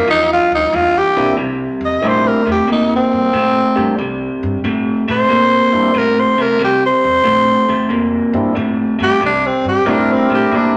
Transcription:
0.07 0.35 E2 medium
0.07 0.68 G2 medium
0.07 0.68 F3 loud
0.07 0.30 D#4 loud
0.33 0.52 F4 loud
0.52 0.65 D2 loud
0.52 0.76 D#4 medium
0.73 1.01 E2 loud
0.73 1.12 G2 medium
0.73 1.12 E3 medium
0.73 1.00 F4 medium
0.98 1.38 G4 loud
1.16 1.30 B1 loud
1.16 1.35 G2 medium
1.16 1.36 E3 medium
1.16 1.35 G3 medium
1.16 1.36 A#3 medium
1.16 1.36 C4 medium
1.16 1.36 D4 medium
1.16 1.36 E4 medium
1.37 1.65 C2 medium
1.37 1.98 C3 medium
1.37 1.98 G3 medium
1.81 1.95 E2 medium
1.85 2.09 D#5 medium
2.01 2.30 A#1 medium
2.01 2.42 C3 medium
2.01 2.41 G3 medium
2.01 2.42 A3 medium
2.01 2.41 A#3 medium
2.01 2.42 C4 medium
2.01 2.42 D4 medium
2.01 2.42 E4 medium
2.08 2.29 C5 medium
2.28 2.47 A#4 medium
2.46 2.60 E2 medium
2.46 2.65 C3 medium
2.46 2.66 A3 medium
2.51 2.70 G4 medium
2.67 2.96 F2 medium
2.67 3.28 C3 medium
2.67 3.29 A#3 medium
2.72 2.91 D#4 medium
2.96 4.19 C4 medium
3.13 3.26 G2 medium
3.33 3.61 A2 medium
3.33 3.72 C3 medium
3.33 3.73 A3 medium
3.75 3.90 G2 medium
3.75 3.96 C3 medium
3.75 3.95 G3 medium
3.75 3.96 A3 medium
3.75 3.95 A#3 medium
3.75 3.95 C4 medium
3.75 3.96 D4 medium
3.75 3.96 G4 medium
3.98 4.26 C2 medium
3.98 4.59 C3 medium
3.98 4.59 G3 medium
4.43 4.56 G2 medium
4.64 4.92 A2 medium
4.64 5.03 C3 medium
4.64 5.04 A3 medium
5.08 5.22 A#2 medium
5.08 5.27 C3 medium
5.08 5.27 A3 medium
5.08 5.99 C5 loud
5.29 5.57 A2 medium
5.29 5.90 C3 medium
5.29 5.90 A#3 loud
5.72 5.87 G2 medium
5.72 5.92 G3 medium
5.72 5.92 A#3 medium
5.72 5.92 C4 medium
5.72 5.92 D4 medium
5.72 5.92 E4 medium
5.94 6.22 A2 medium
5.94 6.33 C3 medium
5.94 6.34 A3 medium
5.94 6.21 A#4 medium
6.19 6.43 C5 medium
6.38 6.52 C3 medium
6.38 6.57 C3 medium
6.38 6.58 A3 medium
6.38 6.61 A#4 medium
6.59 6.88 C2 medium
6.59 7.20 C3 medium
6.59 7.20 G3 medium
6.64 6.83 G4 medium
6.86 8.10 C5 medium
7.04 7.18 E2 medium
7.24 7.53 A#1 medium
7.24 7.64 C3 medium
7.24 7.64 A3 loud
7.69 7.82 E2 medium
7.69 7.88 C3 medium
7.69 7.88 A3 medium
7.89 8.18 F2 medium
7.89 8.51 C3 medium
7.89 8.51 A#3 medium
8.33 8.47 G2 medium
8.33 8.53 G3 medium
8.33 8.54 A#3 medium
8.33 8.54 C4 medium
8.33 8.54 D4 medium
8.33 8.54 E4 medium
8.55 8.84 A2 loud
8.55 8.95 C3 medium
8.55 8.95 A3 medium
8.99 9.13 G2 medium
8.99 9.18 C3 medium
8.99 9.18 A3 medium
9.03 9.22 G4 medium
9.20 9.48 C2 medium
9.20 9.82 C3 medium
9.20 9.82 G3 medium
9.26 9.49 D4 medium
9.47 9.66 C4 medium
9.64 9.78 G2 medium
9.69 9.92 G4 medium
9.86 10.14 A2 medium
9.86 10.25 C3 medium
9.86 10.77 G3 medium
9.86 10.25 A3 medium
9.86 10.77 C4 medium
9.86 10.77 D4 medium
9.86 10.77 E4 medium
9.86 10.77 A#4 medium
9.90 10.14 D4 medium
10.12 10.31 C4 medium
10.30 10.43 A#2 medium
10.30 10.49 C3 medium
10.30 10.50 A3 medium
10.34 10.57 G4 medium
10.52 10.77 A2 medium
10.52 10.77 C3 medium
10.52 10.77 A#3 medium
10.56 10.75 D4 medium

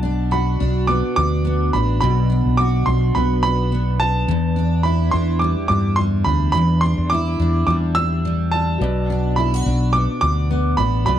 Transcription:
0.00 0.56 B1 loud
0.00 2.00 B2 medium
0.00 0.60 D4 medium
0.00 0.34 A5 medium
0.31 2.57 F#4 medium
0.31 0.90 B5 medium
0.60 1.01 B1 medium
0.60 1.17 D4 medium
0.87 1.44 B3 medium
0.87 1.15 D6 medium
1.16 1.70 D2 medium
1.16 1.73 D4 medium
1.16 1.75 D6 loud
1.45 3.15 B3 medium
1.73 2.00 A1 loud
1.73 2.29 D4 medium
1.73 1.99 B5 medium
2.01 2.42 B1 loud
2.01 4.28 B2 medium
2.01 2.59 B5 medium
2.30 2.86 D4 medium
2.46 2.83 B1 medium
2.57 4.34 F#4 medium
2.57 2.87 D6 medium
2.86 3.13 B1 loud
2.86 3.43 D4 medium
2.86 3.15 C6 medium
3.15 4.24 B1 loud
3.15 3.72 B3 medium
3.15 3.41 B5 medium
3.43 4.00 D4 medium
3.43 4.01 B5 loud
3.72 5.41 B3 medium
4.00 4.56 D4 medium
4.00 4.81 A5 loud
4.28 5.09 E2 loud
4.28 6.54 E2 medium
4.56 5.13 D4 medium
4.83 7.11 E4 medium
4.83 5.10 B5 medium
5.11 5.54 E2 loud
5.11 5.69 D4 medium
5.11 5.38 C6 medium
5.39 5.97 G3 medium
5.39 5.67 D6 medium
5.68 6.22 G2 loud
5.68 6.26 D4 medium
5.68 5.95 D6 medium
5.96 7.67 G3 medium
5.96 6.03 C6 medium
6.24 6.52 D2 medium
6.24 6.83 D4 medium
6.24 6.51 B5 medium
6.52 6.95 E2 loud
6.52 8.81 E2 medium
6.52 6.82 B5 loud
6.81 7.39 D4 medium
6.81 7.11 C6 medium
6.98 7.36 E2 loud
7.10 8.87 E4 medium
7.10 7.65 D6 loud
7.40 7.65 E2 medium
7.40 7.96 D4 medium
7.67 8.76 E2 loud
7.67 8.24 G3 medium
7.67 7.73 D6 medium
7.95 8.53 D4 medium
7.95 8.53 E6 loud
8.25 8.87 G3 medium
8.51 9.10 D4 medium
8.51 9.39 A5 loud
8.78 9.61 B1 loud
8.78 11.05 B2 medium
8.78 11.01 F#4 medium
8.78 11.02 B4 medium
8.78 11.03 D5 medium
9.10 9.66 D4 medium
9.36 9.54 E4 medium
9.36 9.89 B5 medium
9.54 11.19 F#4 medium
9.66 10.06 B1 loud
9.66 10.22 D4 medium
9.93 10.50 B3 medium
9.93 10.19 D6 medium
10.21 10.74 D2 medium
10.21 10.78 D4 medium
10.21 10.80 D6 loud
10.51 11.19 B3 medium
10.77 11.04 A1 medium
10.77 11.19 D4 medium
10.77 11.04 B5 medium
11.05 11.19 B1 loud
11.05 11.19 B2 medium
11.05 11.19 F#4 medium
11.05 11.19 B4 medium
11.05 11.19 D5 medium
11.05 11.19 B5 medium

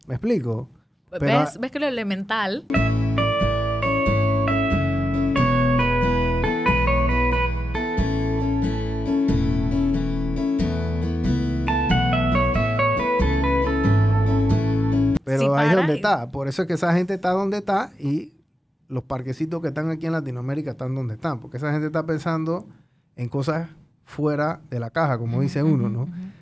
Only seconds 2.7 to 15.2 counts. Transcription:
2.74 3.29 A1 medium
2.74 3.19 A2 medium
2.74 3.19 E3 medium
2.74 3.19 A3 medium
2.74 3.19 C#4 medium
2.74 3.17 E4 medium
2.74 2.86 E5 loud
3.18 3.39 A3 soft
3.18 3.41 E4 medium
3.18 3.82 D5 medium
3.40 3.97 A1 medium
3.40 3.84 E3 medium
3.40 3.83 A3 medium
3.40 3.81 E4 medium
3.82 4.04 A3 soft
3.82 4.05 C#4 soft
3.82 4.05 E4 medium
3.82 4.47 C#5 medium
4.06 4.62 G#1 medium
4.06 4.49 E3 medium
4.06 4.48 A3 medium
4.06 4.47 C#4 medium
4.06 4.46 E4 medium
4.48 4.70 A3 soft
4.48 4.71 C#4 soft
4.48 4.71 E4 soft
4.48 5.35 E5 loud
4.70 5.27 F#1 medium
4.70 5.14 E3 medium
4.70 5.15 A3 medium
4.70 5.13 C#4 medium
4.70 5.12 E4 medium
5.14 5.37 A3 soft
5.14 5.37 C#4 medium
5.14 5.36 E4 medium
5.36 6.43 E1 medium
5.36 5.80 E2 medium
5.36 5.80 B2 medium
5.36 5.79 E3 medium
5.36 5.79 G#3 medium
5.36 5.78 B3 medium
5.36 5.77 E4 medium
5.36 5.81 C#5 medium
5.78 6.00 E3 soft
5.78 6.01 G#3 soft
5.78 6.01 B3 soft
5.78 6.02 E4 soft
5.78 6.41 B4 medium
6.01 6.45 E3 medium
6.01 6.45 G#3 medium
6.01 6.44 B3 medium
6.01 6.43 E4 medium
6.44 6.66 E3 soft
6.44 6.67 B3 soft
6.44 6.67 E4 medium
6.44 6.68 A4 medium
6.66 7.73 B1 medium
6.66 7.10 E2 medium
6.66 7.10 B2 medium
6.66 7.11 E3 medium
6.66 7.10 G#3 medium
6.66 7.09 B3 medium
6.66 7.08 E4 medium
6.66 6.87 B4 medium
6.87 7.09 C#5 medium
7.09 7.30 E3 soft
7.09 7.31 G#3 soft
7.09 7.32 B3 soft
7.09 7.32 E4 soft
7.09 7.31 B4 medium
7.31 7.75 E3 medium
7.31 7.76 G#3 medium
7.31 7.74 B3 medium
7.31 7.73 E4 medium
7.31 7.44 B4 medium
7.74 7.96 E3 soft
7.74 7.98 B3 soft
7.74 7.97 E4 medium
7.74 9.89 A4 medium
7.97 9.04 A1 medium
7.97 8.41 A2 medium
7.97 8.41 E3 medium
7.97 8.41 A3 medium
7.97 8.40 C#4 medium
7.97 8.39 E4 medium
8.40 8.62 A3 soft
8.40 8.62 C#4 soft
8.40 8.63 E4 soft
8.62 9.06 E3 medium
8.62 9.06 A3 medium
8.62 9.06 C#4 medium
8.62 9.04 E4 medium
9.05 9.27 A3 medium
9.05 9.28 C#4 medium
9.05 9.28 E4 medium
9.28 10.34 E1 medium
9.28 9.71 A2 medium
9.28 9.72 E3 medium
9.28 9.72 A3 medium
9.28 9.71 C#4 medium
9.28 9.70 E4 medium
9.71 9.93 A3 soft
9.71 9.94 C#4 soft
9.71 9.94 E4 medium
9.94 10.37 E3 medium
9.94 10.37 A3 medium
9.94 10.36 C#4 medium
9.94 10.35 E4 medium
10.36 10.58 A3 soft
10.36 10.59 C#4 medium
10.36 10.59 E4 medium
10.59 11.02 E2 medium
10.59 11.22 E2 medium
10.59 11.02 B2 medium
10.59 11.02 E3 medium
10.59 11.02 A3 medium
10.59 11.01 B3 medium
10.59 11.00 E4 medium
11.01 11.22 E3 soft
11.01 11.23 A3 soft
11.01 11.24 B3 medium
11.01 11.24 E4 soft
11.24 11.88 C#2 medium
11.24 11.67 E3 medium
11.24 11.67 A3 medium
11.24 11.66 B3 medium
11.24 11.65 E4 medium
11.66 11.89 E3 soft
11.66 11.89 A3 soft
11.66 11.89 B3 soft
11.66 11.89 E4 medium
11.66 11.89 A5 medium
11.89 12.53 B1 medium
11.89 12.32 E2 medium
11.89 12.32 B2 medium
11.89 12.32 E3 medium
11.89 12.32 A3 medium
11.89 12.31 B3 medium
11.89 12.30 E4 medium
11.89 12.12 F#5 medium
12.13 12.33 E5 medium
12.32 12.52 E3 soft
12.32 12.53 A3 soft
12.32 12.54 B3 soft
12.32 12.54 E4 medium
12.32 12.55 C#5 medium
12.54 12.95 A1 medium
12.54 12.97 E3 medium
12.54 12.97 A3 medium
12.54 12.96 B3 medium
12.54 12.96 E4 medium
12.54 12.76 E5 medium
12.79 12.99 C#5 medium
12.97 13.18 E3 soft
12.97 13.18 A3 soft
12.97 13.19 B3 soft
12.97 13.19 E4 medium
12.97 13.20 B4 medium
12.97 muted upright bass stroke soft
13.19 13.83 C#2 medium
13.19 13.62 E3 medium
13.19 13.63 A3 medium
13.19 13.62 C#4 medium
13.19 13.61 E4 medium
13.19 13.42 A4 medium
13.44 13.64 B4 medium
13.62 13.83 A3 soft
13.62 13.84 C#4 medium
13.62 13.84 E4 medium
13.67 14.92 A4 medium
13.83 14.48 G#1 medium
13.83 14.27 E3 medium
13.83 14.27 A3 medium
13.83 14.26 C#4 medium
13.83 14.25 E4 medium
14.26 14.49 A3 soft
14.26 14.49 C#4 medium
14.26 14.49 E4 medium
14.49 15.14 A1 medium
14.49 14.93 E3 medium
14.49 14.93 A3 medium
14.49 14.92 C#4 medium
14.49 14.91 E4 medium
14.92 15.14 A3 soft
14.92 15.15 C#4 medium
14.92 15.15 E4 medium

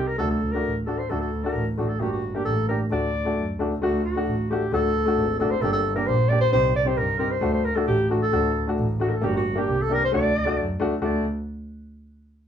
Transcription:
0.07 0.17 A#4 medium
0.18 0.47 D2 medium
0.18 0.36 A3 medium
0.18 0.37 D4 medium
0.18 0.37 F#4 medium
0.18 0.30 A4 loud
0.30 0.54 A4 medium
0.52 0.71 A3 medium
0.52 0.71 D4 medium
0.52 0.72 F#4 medium
0.52 0.76 A#4 loud
0.65 0.92 A1 medium
0.86 0.99 A3 medium
0.86 0.99 D4 medium
0.86 0.99 F#4 medium
0.86 1.00 A4 medium
0.99 1.11 C5 medium
1.09 1.37 D2 medium
1.09 1.27 A3 medium
1.09 1.28 D4 medium
1.09 1.28 F#4 medium
1.09 1.20 A4 medium
1.21 1.45 A4 medium
1.44 1.61 A3 medium
1.44 1.61 D4 medium
1.44 1.62 F#4 medium
1.44 1.67 A#4 medium
1.55 1.82 A1 loud
1.77 1.89 A3 medium
1.77 1.90 D4 medium
1.77 1.90 F#4 medium
1.88 2.02 A4 loud
2.00 2.28 G1 medium
2.00 2.17 A#3 medium
2.00 2.18 D4 medium
2.00 2.12 F#4 medium
2.00 2.19 G4 medium
2.12 2.37 F#4 medium
2.35 2.52 A#3 medium
2.35 2.52 D4 medium
2.35 2.45 G4 medium
2.35 2.52 G4 medium
2.45 2.73 A1 loud
2.45 2.67 A4 loud
2.69 2.80 A#3 medium
2.69 2.80 D4 medium
2.69 2.81 G4 medium
2.69 2.79 A#4 medium
2.90 3.18 D2 medium
2.90 3.08 A3 medium
2.90 3.08 D4 medium
2.90 3.09 F#4 medium
2.90 3.55 D5 medium
3.25 3.42 A3 medium
3.25 3.43 D4 medium
3.25 3.43 F#4 medium
3.37 3.57 F#2 medium
3.59 3.79 D2 medium
3.59 3.70 A3 medium
3.59 3.71 D4 medium
3.59 3.71 F#4 medium
3.81 4.09 D2 medium
3.81 3.99 A3 medium
3.81 3.99 D4 medium
3.81 4.03 F#4 loud
3.81 3.99 F#4 medium
4.05 4.46 F#4 medium
4.16 4.32 A3 medium
4.16 4.33 D4 medium
4.16 4.33 F#4 medium
4.27 4.54 A1 medium
4.50 4.61 A3 medium
4.50 4.62 D4 medium
4.50 4.62 F#4 medium
4.50 4.71 G4 medium
4.72 4.99 D2 loud
4.72 4.89 A3 medium
4.72 4.89 D4 medium
4.72 4.90 F#4 medium
4.72 5.36 A4 loud
5.06 5.23 A3 medium
5.06 5.23 D4 medium
5.06 5.24 F#4 medium
5.17 5.44 G#1 loud
5.39 5.51 A3 medium
5.39 5.52 D4 medium
5.39 5.52 F#4 medium
5.39 5.52 A4 loud
5.51 5.63 C5 loud
5.61 5.89 G1 loud
5.61 5.79 A#3 medium
5.61 5.79 D4 medium
5.61 5.80 G4 medium
5.61 5.72 A4 loud
5.73 5.94 A4 loud
5.96 6.13 A#3 medium
5.96 6.13 D4 medium
5.96 6.14 G4 medium
5.96 6.08 A#4 medium
6.07 6.35 A#1 loud
6.07 6.30 C5 loud
6.29 6.41 A#3 medium
6.29 6.42 D4 medium
6.29 6.42 G4 medium
6.29 6.40 D5 medium
6.41 6.51 C5 loud
6.52 6.80 C2 loud
6.52 6.69 C4 medium
6.52 6.70 D#4 medium
6.52 6.70 G4 medium
6.52 6.73 C5 loud
6.76 6.89 D5 loud
6.85 7.03 C4 medium
6.85 7.03 D#4 medium
6.85 7.04 G4 medium
6.85 6.99 C5 loud
6.97 7.25 G2 medium
6.97 7.19 A#4 loud
7.19 7.31 C4 medium
7.19 7.31 D#4 medium
7.19 7.32 G4 medium
7.19 7.32 A#4 medium
7.31 7.53 C5 loud
7.41 7.69 D2 loud
7.41 7.59 A3 medium
7.41 7.59 D4 medium
7.41 7.59 F#4 medium
7.54 7.66 C5 medium
7.64 7.77 A#4 loud
7.75 7.93 A3 medium
7.75 7.93 D4 medium
7.75 7.94 F#4 medium
7.75 7.87 A4 medium
7.87 8.15 A1 loud
7.87 8.09 G4 loud
8.10 8.21 A3 medium
8.10 8.22 D4 medium
8.10 8.21 F#4 medium
8.10 8.22 F#4 medium
8.22 8.70 A4 loud
8.32 8.60 D2 loud
8.32 8.49 A3 medium
8.32 8.50 D4 medium
8.32 8.50 F#4 medium
8.67 8.84 A3 medium
8.67 8.84 D4 medium
8.67 8.85 F#4 medium
8.78 9.05 A1 loud
9.00 9.11 A3 medium
9.00 9.12 D4 medium
9.00 9.12 F#4 medium
9.00 9.11 F#4 medium
9.09 9.15 A#4 medium
9.14 9.27 A4 medium
9.22 9.51 G1 loud
9.22 9.39 A#3 medium
9.22 9.40 D4 medium
9.22 9.40 G4 medium
9.26 9.36 F#4 medium
9.37 9.61 F#4 medium
9.56 9.73 A#3 medium
9.56 9.74 D4 medium
9.56 9.74 G4 medium
9.56 9.83 G4 medium
9.69 9.96 C2 medium
9.82 9.95 A4 loud
9.90 10.02 A#3 medium
9.90 10.02 D4 medium
9.90 10.03 G4 medium
9.90 10.04 A#4 loud
10.04 10.14 C5 loud
10.12 10.41 D2 medium
10.12 10.30 A3 medium
10.12 10.30 D4 medium
10.12 10.31 F#4 medium
10.12 10.78 D5 loud
10.45 10.63 A3 medium
10.45 10.63 D4 medium
10.45 10.64 F#4 medium
10.59 10.79 F#2 medium
10.80 11.01 D2 medium
10.80 10.92 A3 medium
10.80 10.92 D4 medium
10.80 10.93 F#4 medium
11.02 11.25 D2 medium
11.02 11.24 A3 medium
11.02 11.24 D4 medium
11.02 11.24 F#4 medium
11.02 11.25 D5 medium

